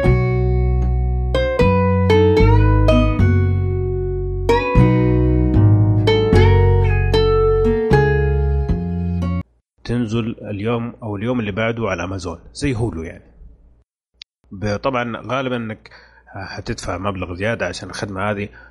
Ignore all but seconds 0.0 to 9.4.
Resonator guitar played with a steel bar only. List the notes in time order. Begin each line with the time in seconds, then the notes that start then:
1.34 C5
1.59 B4
2.10 A4
2.37 A#4
2.58 B4
2.88 D#5
4.49 B4
6.07 A4
6.35 A#4
6.89 G#4
7.14 A4
7.93 G#4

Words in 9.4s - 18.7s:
تنزل اليوم أو اليوم اللي بعده على امازون زي Hulu يعني. طبعا غالبا إنك حتدفع مبلغ زيادة عشان الخدمة هذه.